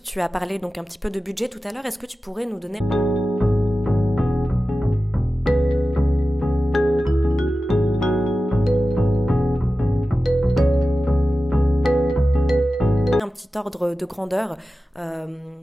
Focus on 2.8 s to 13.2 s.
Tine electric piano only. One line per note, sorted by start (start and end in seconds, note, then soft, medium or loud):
2.91 3.37 F#3 medium
2.91 3.37 B3 medium
2.91 3.37 D#4 medium
2.91 3.37 G#4 loud
3.41 3.83 F#3 medium
3.41 3.83 B3 medium
3.41 3.83 D#4 medium
3.41 3.83 G#4 medium
3.86 4.16 F#3 medium
3.86 4.16 B3 medium
3.86 4.16 D#4 medium
3.86 4.17 G#4 medium
4.18 4.44 E3 medium
4.18 4.44 B3 medium
4.18 4.44 C#4 medium
4.18 4.44 G#4 loud
4.68 4.91 E3 medium
4.68 4.92 B3 medium
4.68 4.92 C#4 medium
4.68 4.92 G#4 medium
5.46 5.92 E3 medium
5.46 5.92 B3 medium
5.46 5.92 C#4 medium
5.46 5.92 G#4 loud
5.96 6.38 E3 medium
5.96 6.38 B3 medium
5.96 6.39 C#4 medium
5.96 6.39 G#4 medium
6.42 6.72 E3 medium
6.42 6.72 B3 medium
6.42 6.72 C#4 medium
6.42 6.72 G#4 medium
6.74 6.99 E3 medium
6.74 6.99 B3 medium
6.74 6.99 C#4 medium
6.74 6.99 G#4 loud
7.24 7.47 E3 medium
7.24 7.47 B3 medium
7.24 7.47 C#4 medium
7.24 7.47 G#4 medium
7.70 7.99 F#3 medium
7.70 7.99 B3 medium
7.70 7.99 D#4 medium
7.70 8.00 G#4 loud
8.01 8.47 F#3 medium
8.01 8.47 B3 medium
8.01 8.48 D#4 medium
8.01 8.48 G#4 loud
8.52 8.94 F#3 medium
8.52 8.94 B3 medium
8.52 8.94 D#4 medium
8.52 8.94 G#4 medium
8.97 9.27 F#3 medium
8.97 9.27 B3 medium
8.97 9.27 D#4 medium
8.97 9.27 G#4 medium
9.29 9.54 E3 medium
9.29 9.54 B3 medium
9.29 9.54 C#4 medium
9.29 9.54 G#4 loud
9.79 10.02 E3 medium
9.79 10.02 B3 medium
9.79 10.02 C#4 medium
9.79 10.02 G#4 medium
10.56 11.02 E3 medium
10.56 11.03 B3 medium
10.56 11.03 C#4 medium
10.56 11.03 G#4 loud
11.07 11.49 E3 medium
11.07 11.49 B3 medium
11.07 11.49 C#4 medium
11.07 11.49 G#4 medium
11.52 11.82 E3 medium
11.52 11.82 B3 medium
11.52 11.82 C#4 medium
11.52 11.82 G#4 medium
11.84 12.10 E3 medium
11.84 12.10 B3 medium
11.84 12.10 C#4 medium
11.84 12.10 G#4 loud
12.35 12.57 E3 medium
12.35 12.58 B3 medium
12.35 12.58 C#4 medium
12.35 12.58 G#4 medium
12.80 13.10 F#3 medium
12.80 13.10 B3 medium
12.80 13.10 D#4 medium
12.80 13.10 G#4 loud
13.12 13.20 F#3 loud
13.12 13.20 B3 medium
13.12 13.20 D#4 medium
13.12 13.20 G#4 loud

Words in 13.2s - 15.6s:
un petit ordre de grandeur, euh,